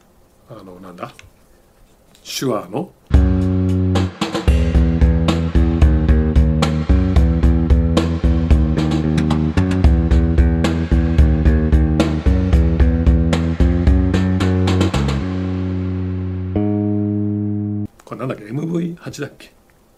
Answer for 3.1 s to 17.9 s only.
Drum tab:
CC |----------|x---------|----------|----------|
HH |x-x-x-----|--x-x-x-x-|x-x-x-x-x-|x-x-x-x-x-|
SD |------o-oo|------o---|------o---|------o---|
T1 |----------|----------|----------|----------|
T2 |----------|----------|----------|----------|
FT |----------|----------|----------|----------|
BD |o---------|o-o-o---o-|o-o-o---o-|o-o-o---o-|

CC |----------|----------|----------|----------|
HH |x---------|x-x-x-x-x-|x-x-x-x-x-|x-x-x-x-x-|
SD |--oo------|--o---o---|------o---|------o-o-|
T1 |-----o----|----------|----------|----------|
T2 |------o---|----------|----------|----------|
FT |--------oo|----------|----------|----------|
BD |o---------|o-o-o---o-|o-o-o---o-|o-o-o---o-|

CC |----------|----------|----------|
HH |x---------|----------|----------|
SD |--o-o-oooo|----------|----------|
T1 |----------|----------|----------|
T2 |----------|----------|----------|
FT |----------|----------|----------|
BD |o---------|----------|----------|